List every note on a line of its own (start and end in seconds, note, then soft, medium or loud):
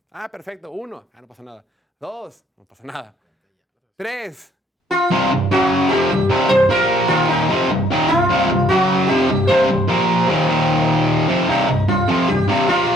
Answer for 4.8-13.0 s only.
4.91 5.28 F4 medium
5.11 5.31 C2 medium
5.11 5.31 G2 medium
5.11 5.31 C3 loud
5.32 5.48 C2 soft
5.32 5.48 G2 medium
5.51 5.90 F#2 loud
5.51 5.91 C#3 loud
5.51 5.92 F#3 medium
5.51 5.88 F#4 medium
5.89 6.10 F2 medium
5.89 6.11 C3 medium
5.89 6.11 F3 medium
5.89 6.27 G4 medium
6.10 6.27 C2 medium
6.10 6.27 G2 medium
6.30 6.48 C2 medium
6.30 6.48 G2 medium
6.30 6.50 C3 medium
6.49 6.66 C2 medium
6.49 6.66 G2 medium
6.49 6.68 C5 loud
6.69 7.08 A#2 medium
6.69 7.09 F3 loud
6.69 7.10 A#3 loud
6.69 7.12 A#4 medium
7.08 7.49 D#2 loud
7.08 7.49 A#2 loud
7.08 7.50 D#3 loud
7.08 7.28 F4 medium
7.29 8.05 D#4 medium
7.49 7.69 F2 medium
7.49 7.70 C3 medium
7.49 7.70 F3 loud
7.70 7.86 C2 medium
7.70 7.86 G2 medium
7.90 8.10 D#2 medium
7.90 8.10 A#2 medium
7.90 8.10 D#3 medium
8.08 8.26 C2 medium
8.08 8.26 G2 medium
8.08 8.68 F4 medium
8.29 8.49 C2 medium
8.29 8.49 G2 loud
8.29 8.50 C3 loud
8.51 8.66 C2 medium
8.51 8.66 G2 medium
8.69 9.09 F#2 medium
8.69 9.09 C#3 loud
8.69 9.10 F#3 loud
8.69 9.07 F#4 medium
9.07 9.29 F2 medium
9.07 9.29 C3 loud
9.07 9.29 F3 medium
9.07 9.49 G4 medium
9.30 9.46 C2 medium
9.30 9.46 G2 medium
9.47 9.68 C2 medium
9.47 9.69 G2 medium
9.47 9.69 C3 medium
9.47 11.03 C5 medium
9.70 9.85 C2 medium
9.70 9.85 G2 medium
9.88 10.28 A#2 medium
9.88 10.28 F3 medium
9.88 10.29 A#3 loud
10.28 10.47 D#2 medium
10.28 10.48 A#2 medium
10.28 10.49 D#3 loud
10.48 11.27 D#2 loud
10.48 11.28 A#2 medium
10.48 11.28 D#3 loud
11.27 11.47 F2 medium
11.27 11.48 C3 medium
11.27 11.48 F3 medium
11.48 11.67 C2 medium
11.48 11.67 G2 medium
11.48 11.68 C3 medium
11.48 11.88 D#4 medium
11.68 11.84 C2 medium
11.68 11.84 G2 medium
11.88 12.04 C2 medium
11.88 12.04 G2 medium
11.88 12.28 F4 medium
12.08 12.28 F2 medium
12.08 12.28 C3 medium
12.08 12.28 F3 loud
12.28 12.45 C2 medium
12.28 12.45 G2 medium
12.28 12.68 G4 medium
12.48 12.68 C2 medium
12.48 12.69 G2 medium
12.48 12.70 C3 medium
12.68 12.95 A#2 medium
12.68 12.95 F3 medium
12.68 12.95 A#3 medium
12.68 12.95 F4 medium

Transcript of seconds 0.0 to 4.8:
Ah, perfecto, uno, ah, no pasa nada. Dos, no pasa nada. Tres,